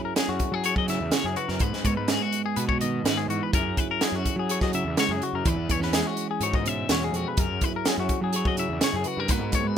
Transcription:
Already playing: clean electric guitar F#3 C#4 E4 G#4
0.05 clean electric guitar A#4
0.15 clean electric guitar C#4 G#4, snare, closed hi-hat
0.29 picked electric bass F#2, clean electric guitar F#4
0.39 kick, closed hi-hat
0.52 picked electric bass F#3, clean electric guitar G#4
0.64 clean electric guitar G#4 C#5, closed hi-hat
0.76 picked electric bass F#3, clean electric guitar D#5, kick
0.87 clean electric guitar C#3 E4 E5, snare, closed hi-hat
1.00 picked electric bass E2
1.11 clean electric guitar G#4 C#5, snare, closed hi-hat
1.24 picked electric bass F#2, clean electric guitar G#4
1.36 clean electric guitar F#4 B4, closed hi-hat
1.48 picked electric bass F#2, clean electric guitar A#4, snare
1.59 picked electric bass G#2, clean electric guitar G#2 B4, kick, closed hi-hat
1.73 picked electric bass G#2, snare
1.84 picked electric bass G#2, clean electric guitar B3 C#5, kick, closed hi-hat
1.97 picked electric bass G#2, clean electric guitar B4
2.08 clean electric guitar G#3 G#4, snare, closed hi-hat
2.22 clean electric guitar F#4
2.32 closed hi-hat
2.46 clean electric guitar G#4
2.56 picked electric bass B2, clean electric guitar F#4 B4, closed hi-hat
2.69 clean electric guitar C#5, kick
2.81 clean electric guitar D#3 B3 D#5, closed hi-hat
3.04 picked electric bass G#2, clean electric guitar D#3 B4, snare, closed hi-hat
3.17 clean electric guitar G#4
3.28 picked electric bass G#2, clean electric guitar E3 F#4, closed hi-hat
3.43 clean electric guitar B4
3.52 picked electric bass F#2, clean electric guitar F#3 C#4 E4 G#4 A#4, kick, closed hi-hat
3.77 clean electric guitar E4 B4, kick, closed hi-hat
3.91 clean electric guitar A#4
4.01 clean electric guitar C#4 G#4, snare, closed hi-hat
4.12 picked electric bass F#2, clean electric guitar F#4
4.25 kick, closed hi-hat
4.36 picked electric bass F#3, clean electric guitar G#4
4.49 clean electric guitar G#4 C#5, closed hi-hat
4.61 picked electric bass F#3, clean electric guitar D#5, kick, snare
4.73 clean electric guitar C#3 E4 E5, closed hi-hat
4.85 picked electric bass E2
4.97 clean electric guitar G#3 C#5, snare, closed hi-hat
5.09 picked electric bass F#2, clean electric guitar G#4
5.21 clean electric guitar F#3 F#4, closed hi-hat
5.33 picked electric bass F#2, clean electric guitar A#4
5.45 picked electric bass E2, clean electric guitar E3 B4, kick, closed hi-hat
5.56 picked electric bass E2
5.69 picked electric bass E2, clean electric guitar B3 C#5, kick, closed hi-hat
5.80 picked electric bass E2, clean electric guitar C#4, snare
5.84 clean electric guitar B4
5.93 clean electric guitar G#3 G#4, snare, closed hi-hat
6.07 clean electric guitar F#4
6.17 closed hi-hat
6.31 clean electric guitar G#4
6.41 picked electric bass G#2, clean electric guitar F#4 C#5, closed hi-hat
6.54 clean electric guitar D#5, kick
6.66 clean electric guitar B2 C#4 E5, closed hi-hat
6.89 picked electric bass E2, clean electric guitar F#4 C#5, snare, closed hi-hat
7.04 clean electric guitar G#4
7.13 picked electric bass F2, clean electric guitar F#4 G#4, closed hi-hat
7.28 clean electric guitar B4
7.37 picked electric bass F#2, clean electric guitar F#3 A#4, kick, closed hi-hat
7.61 clean electric guitar E4 B4, kick, closed hi-hat
7.76 clean electric guitar A#4
7.85 clean electric guitar C#4 G#4, snare, closed hi-hat
7.98 picked electric bass F#2, clean electric guitar F#4
8.09 kick, closed hi-hat
8.22 picked electric bass F#3, clean electric guitar G#4
8.33 clean electric guitar G#4 C#5, closed hi-hat
8.45 picked electric bass F#3, clean electric guitar D#5, kick
8.57 clean electric guitar C#3 E4 E5, closed hi-hat
8.69 picked electric bass E2
8.81 clean electric guitar G#4 C#5, snare, closed hi-hat
8.93 picked electric bass F#2, clean electric guitar G#4
9.04 clean electric guitar F#4 B4, closed hi-hat
9.17 picked electric bass G2, clean electric guitar A#4
9.28 picked electric bass G#2, clean electric guitar G#2 G#3 B3 F#4 B4, kick, closed hi-hat
9.33 clean electric guitar A#4
9.40 picked electric bass G#2
9.52 picked electric bass G#2, clean electric guitar B3 C#5, kick, closed hi-hat
9.64 picked electric bass G#2, clean electric guitar B4

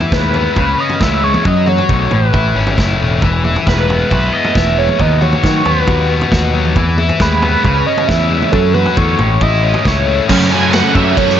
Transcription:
Already playing: overdriven electric guitar E3 E4
0.01 floor tom
0.12 picked electric bass D#2, overdriven electric guitar G#3, analog synth lead B4, kick, snare
0.34 overdriven electric guitar B3, floor tom
0.56 picked electric bass C#2, overdriven electric guitar C#3, analog synth lead B4, kick, floor tom
0.78 overdriven electric guitar C#4, analog synth lead D#5
0.89 floor tom
1.00 picked electric bass C#2, overdriven electric guitar E4, analog synth lead E5, kick, snare, mid tom
1.23 overdriven electric guitar G#3, analog synth lead C#5
1.34 mid tom
1.45 picked electric bass F#2, overdriven electric guitar F#3, analog synth lead D#5, kick, floor tom
1.66 overdriven electric guitar F#4, analog synth lead C#5, mid tom
1.78 floor tom
1.89 picked electric bass B1, overdriven electric guitar A3, kick
2.11 picked electric bass A1, overdriven electric guitar A2, analog synth lead B4, floor tom
2.34 picked electric bass A1, overdriven electric guitar E4, kick, floor tom
2.55 picked electric bass G#1, overdriven electric guitar C#4
2.67 floor tom
2.78 picked electric bass F#1, overdriven electric guitar E4, kick, snare
3.00 picked electric bass E1, overdriven electric guitar A3
3.22 picked electric bass E1, overdriven electric guitar E3, kick, floor tom
3.44 overdriven electric guitar E4, mid tom
3.56 floor tom
3.66 picked electric bass E1, overdriven electric guitar G#3, analog synth lead B4, kick, snare
3.88 overdriven electric guitar B3, floor tom
4.10 picked electric bass B1, overdriven electric guitar E4, analog synth lead B4, kick, floor tom
4.32 overdriven electric guitar B3, analog synth lead D#5
4.44 floor tom
4.55 picked electric bass E1, overdriven electric guitar E4, analog synth lead E5, kick, snare, mid tom
4.78 overdriven electric guitar G#3, analog synth lead C#5
4.89 mid tom
4.99 picked electric bass D#2, overdriven electric guitar D#3, analog synth lead D#5, kick, floor tom
5.21 overdriven electric guitar F#4, analog synth lead C#5, mid tom
5.32 floor tom
5.43 picked electric bass D#3, overdriven electric guitar F#3, kick, snare
5.65 picked electric bass D#2, overdriven electric guitar B3, analog synth lead B4, floor tom
5.87 picked electric bass D#2, overdriven electric guitar F#4, kick, floor tom
6.10 overdriven electric guitar B3
6.21 floor tom
6.32 picked electric bass D#2, overdriven electric guitar F#4, kick, snare, mid tom
6.54 overdriven electric guitar F#3
6.65 mid tom
6.76 picked electric bass E2, overdriven electric guitar E3, kick, floor tom
6.98 overdriven electric guitar E4, mid tom
7.09 floor tom
7.20 picked electric bass D#2, overdriven electric guitar G#3, analog synth lead B4, kick, snare
7.42 overdriven electric guitar B3, analog synth lead B4, floor tom
7.64 picked electric bass C#2, overdriven electric guitar C#3, kick, floor tom
7.86 overdriven electric guitar C#4, analog synth lead D#5
7.98 floor tom
8.07 picked electric bass E2, overdriven electric guitar E4, analog synth lead E5, kick, snare, mid tom
8.30 overdriven electric guitar G#3
8.42 mid tom
8.52 picked electric bass F#2, overdriven electric guitar F#3, analog synth lead A4, kick, floor tom
8.74 overdriven electric guitar F#4, analog synth lead B4, mid tom
8.86 floor tom
8.97 picked electric bass E2, overdriven electric guitar A3, analog synth lead C#5, kick
9.19 picked electric bass A1, overdriven electric guitar A2, floor tom
9.41 picked electric bass A1, overdriven electric guitar E4, analog synth lead D#5, kick, floor tom
9.63 overdriven electric guitar C#4
9.74 floor tom
9.85 picked electric bass C#2, overdriven electric guitar E4, analog synth lead C#5, kick, snare
10.07 overdriven electric guitar A3
10.27 overdriven electric guitar F#2 C#3 F#3 A3 C#4, picked electric bass F#2, tonewheel organ C#5 F#5 A5 E6, kick, crash
10.32 overdriven electric guitar F#4
10.50 overdriven electric guitar F#2 C#3 F#3 A3 C#4, analog synth lead G#5
10.54 overdriven electric guitar F#4
10.72 overdriven electric guitar F#2 C#3 F#3 A3 C#4, analog synth lead F#5, snare, ride bell
10.76 overdriven electric guitar F#4
10.94 overdriven electric guitar F#2 C#3 F#3 A3 C#4, picked electric bass F#2, analog synth lead E5, kick
10.98 overdriven electric guitar F#4
11.15 overdriven electric guitar F#2 C#3 F#3 A3 C#4, picked electric bass F#2, analog synth lead C#5, kick, ride bell
11.20 overdriven electric guitar F#4
11.30 snare

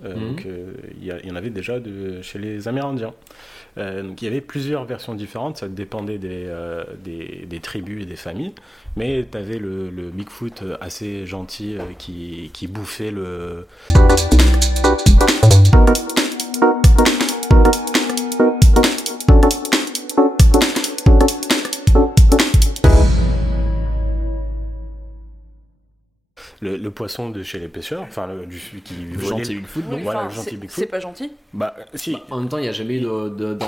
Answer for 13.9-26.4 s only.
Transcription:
Already playing: fm bass E2, ambient pad E4 D5 G5
13.95 synth stab D4 F#4 G4 B4, kick, maracas
14.09 synth stab D4 F#4 G4 B4, cross-stick, closed hi-hat, maracas
14.17 open hi-hat, maracas
14.31 fm bass B1, closed hi-hat, maracas
14.40 snare, maracas
14.54 cross-stick, closed hi-hat
14.62 open hi-hat, maracas
14.76 closed hi-hat, maracas
14.84 synth stab D4 F#4 G4 B4, maracas
14.99 maracas
15.06 fm bass E1, kick, open hi-hat, maracas
15.21 synth stab D4 F#4 G4 B4, closed hi-hat, maracas
15.28 snare, maracas
15.43 fm bass A2, closed hi-hat, maracas
15.51 fm bass G2, open hi-hat, maracas
15.65 closed hi-hat, maracas
15.73 synth stab B3 D#4 F#4 A#4, ambient pad B3, kick
15.82 ambient pad A#4 F#5
15.87 synth stab B3 D#4 F#4 A#4, cross-stick, closed hi-hat
15.95 open hi-hat
16.10 closed hi-hat
16.17 snare
16.24 ambient pad G#5
16.32 closed hi-hat
16.40 open hi-hat
16.54 closed hi-hat
16.62 synth stab B3 D#4 F#4 A#4
16.84 kick, cross-stick, open hi-hat
16.98 synth stab B3 D#4 F#4 A#4, closed hi-hat
17.06 snare
17.21 snare, closed hi-hat
17.29 open hi-hat
17.43 closed hi-hat
17.51 synth stab B3 D#4 F#4 A#4, kick
17.65 synth stab B3 D#4 F#4 A#4, cross-stick, closed hi-hat
17.73 open hi-hat
17.87 closed hi-hat
17.95 snare
18.10 cross-stick, closed hi-hat
18.17 open hi-hat
18.32 closed hi-hat
18.39 synth stab B3 D#4 F#4 A#4
18.62 kick, open hi-hat
18.76 synth stab B3 D#4 F#4 A#4, closed hi-hat
18.84 snare
18.98 closed hi-hat
19.06 open hi-hat
19.20 closed hi-hat
19.28 synth stab C#4 D4 F#4 A4, ambient pad D4, kick
19.34 ambient pad B4
19.43 synth stab C#4 D4 F#4 A4, ambient pad C#5, cross-stick, closed hi-hat
19.51 open hi-hat
19.65 closed hi-hat
19.73 snare
19.87 closed hi-hat
19.93 ambient pad A5, open hi-hat
20.09 closed hi-hat
20.17 synth stab C#4 D4 F#4 A4
20.40 kick, cross-stick, open hi-hat
20.54 synth stab C#4 D4 F#4 A4, closed hi-hat
20.62 snare
20.76 snare, closed hi-hat
20.84 open hi-hat
20.98 closed hi-hat
21.06 synth stab C#4 D4 F#4 A4, kick
21.21 synth stab C#4 D4 F#4 A4, cross-stick, closed hi-hat
21.28 open hi-hat
21.43 closed hi-hat
21.51 snare
21.65 cross-stick, closed hi-hat
21.73 open hi-hat
21.87 kick, closed hi-hat
21.95 synth stab C#4 D4 F#4 A4
22.17 kick, open hi-hat
22.32 synth stab C#4 D4 F#4 A4, closed hi-hat
22.40 snare
22.54 kick, closed hi-hat
22.62 open hi-hat
22.76 closed hi-hat
22.84 fm bass C#2, synth stab D#4 E4 G#4 B4, ambient pad E4, kick, floor tom, crash, impact
22.93 ambient pad C#5
23.00 ambient pad D#5
23.05 ambient pad B5

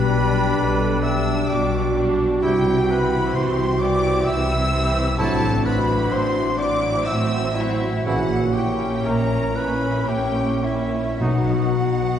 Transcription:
Already playing: double bass section B1, cello section B2, timpani B2, trombone section B2 G3, harp B2 G3 B3, viola section G3 D4, violin section D4 G4 B5, trumpet D4, french horn section G4, clarinet B4, flute B5
0.13 viola section G3 D4, harp D4, violin section D4 G4
0.36 harp G4
0.58 double bass section B1, cello section B2, french horn section A4, harp D5
0.81 harp G4
1.03 viola section G3 D4, violin section D4 G4 E6, french horn section G4, clarinet E5, harp G5, flute E6
1.26 harp D6
1.48 double bass section B1, cello section B2, french horn section F#4, clarinet D5, harp G5, flute D6, violin section D6
1.72 harp D5
1.95 viola section G3 D4, violin section D4 G4, harp G4
2.20 harp D4
2.42 double bass section C2, harp C3, cello section C3, trombone section C3 G3, trumpet E4, clarinet G4, violin section G5, flute G5
2.66 harp G3
2.89 viola section E3 C4, harp C4, violin section E4 G4 B5, clarinet B4, flute B5
3.13 harp G4
3.35 double bass section C2, cello section C3, clarinet C5, harp E5, violin section C6, flute C6
3.58 harp C5
3.80 viola section E3 C4, violin section E4 G4 D6, clarinet D5, harp G5, flute D6
4.02 harp E6
4.25 double bass section C2, cello section C3, clarinet E5, harp G5, flute E6, violin section E6
4.29 french horn section E4
4.48 harp C5
4.72 viola section E3 C4, violin section E4 G4, harp G4
4.95 harp C4
5.18 double bass section A1, harp A2, cello section A2, trombone section C3 F#3, viola section F#3 C4, french horn section D4, violin section E4 F#4 A5, trumpet E4, clarinet A4, flute A5
5.41 harp E3
5.64 viola section F#3 C4, harp C4, violin section E4 F#4 B5, clarinet B4, flute B5
5.87 harp F#4
6.10 double bass section A1, cello section A2, clarinet C5, harp E5, violin section C6, flute C6
6.34 harp C5
6.58 viola section F#3 C4, violin section E4 F#4 D6, clarinet D5, harp F#5, flute D6
6.82 harp E6
7.05 double bass section A1, cello section A2, french horn section C4, clarinet E5, harp F#5, flute E6, violin section E6
7.31 harp C5
7.55 viola section F#3 C4, clarinet E4, violin section E4 F#4 E5, harp F#4, flute E5
7.81 harp C4
8.05 double bass section A#1, cello section A#2, harp A#2, trombone section C#3 E3, french horn section C#4, trumpet E4, clarinet F#4, flute F#5, violin section F#5
8.31 harp A#3
8.54 viola section A#3 C#4, harp C#4, violin section E4 G5, clarinet G4, flute G5
8.81 harp E4
9.05 double bass section A#1, cello section A#2, clarinet A#4, harp E5, flute A#5, violin section A#5
9.31 harp C#5
9.55 viola section A#3 C#4, violin section E4 B5, clarinet B4, harp E5, flute B5
9.81 harp E6
10.08 double bass section A#1, cello section A#2, clarinet G4, harp E5, flute G5, violin section G5
10.36 harp C#5
10.62 viola section A#3 C#4, violin section E4 E5, clarinet E4, harp E4, flute E5
10.92 harp C#4
11.20 double bass section B1, timpani B2, harp B2, trombone section B2 F#3, cello section B2, viola section F#3 B3, violin section D#4 F#4 F#5, trumpet D#4, french horn section D#4, clarinet F#4, flute F#5
11.51 harp F#3
11.79 viola section F#3 B3, harp B3, violin section D#4 F#4
12.10 harp F#4

